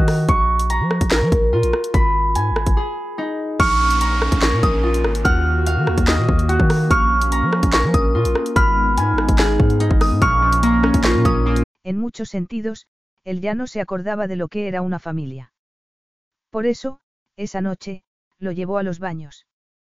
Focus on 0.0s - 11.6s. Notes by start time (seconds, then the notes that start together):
Already playing: D#3 F#4 D#5 F5 F#5
0.08 cross-stick, open hi-hat
0.29 A#1 C#6, kick, closed hi-hat
0.59 closed hi-hat
0.70 A#5, closed hi-hat
0.80 F3
0.91 cross-stick
1.01 A#1, kick, closed hi-hat
1.11 A#4, snare, clap
1.22 F3
1.32 A#1, kick, closed hi-hat
1.53 A#2 F4
1.63 A#1, closed hi-hat
1.73 cross-stick
1.84 closed hi-hat
1.94 G#1 B5, kick, closed hi-hat
2.35 G#2 G#5, closed hi-hat
2.51 G#1
2.56 cross-stick
2.67 G#1, kick, closed hi-hat
2.77 G#4
3.18 D#4
3.60 A#1 A#3 C#4 C#6 F6, kick, closed hi-hat, downlifter
3.91 closed hi-hat
4.01 A#5, closed hi-hat
4.22 cross-stick
4.32 A#1, kick, closed hi-hat
4.42 A#4 C#6, snare, clap
4.53 A#2
4.63 A#1 D#6, kick, closed hi-hat
4.84 F4
4.94 closed hi-hat
5.04 G#1, cross-stick
5.15 closed hi-hat
5.25 D#2 D#3 F#4 F#5 F6, kick, closed hi-hat
5.67 F5, closed hi-hat
5.77 D#3
5.87 D#2, cross-stick
5.98 D#2, kick, closed hi-hat
6.07 D#5, snare, clap
6.18 A#2
6.29 D#2, kick
6.39 closed hi-hat
6.49 F#4, closed hi-hat
6.60 D#3, kick
6.70 cross-stick, open hi-hat
6.91 A#1 C#4 C#6 F6, kick, closed hi-hat
7.22 closed hi-hat
7.32 A#5, closed hi-hat
7.42 F3
7.53 cross-stick
7.63 A#1, kick, closed hi-hat
7.73 A#4 C#6, snare, clap
7.84 F3
7.94 A#1 D#6, kick, closed hi-hat
8.15 A#2 F4
8.25 A#1, closed hi-hat
8.35 cross-stick
8.46 closed hi-hat
8.56 G#1 G#3 B3 D#4 B5 F6, kick, closed hi-hat
8.98 G#2 G#5, closed hi-hat
9.13 G#1
9.18 cross-stick
9.29 G#1, kick, closed hi-hat
9.38 G#4, snare, clap
9.60 G#2, kick
9.70 closed hi-hat
9.80 D#4, closed hi-hat
9.91 G#1, kick
10.01 D#6, cross-stick, open hi-hat
10.11 G#2
10.22 A#1 A#2 A#3 C#4 C#6 F6, kick, closed hi-hat
10.42 F3
10.53 closed hi-hat
10.63 A#3 A#5, closed hi-hat
10.83 C#4, cross-stick
10.94 A#1, kick, closed hi-hat
11.04 F4 A#4 C#6, snare, clap
11.15 A#2
11.25 A#1 C#4 D#6, kick, closed hi-hat
11.46 A#3 F4
11.56 closed hi-hat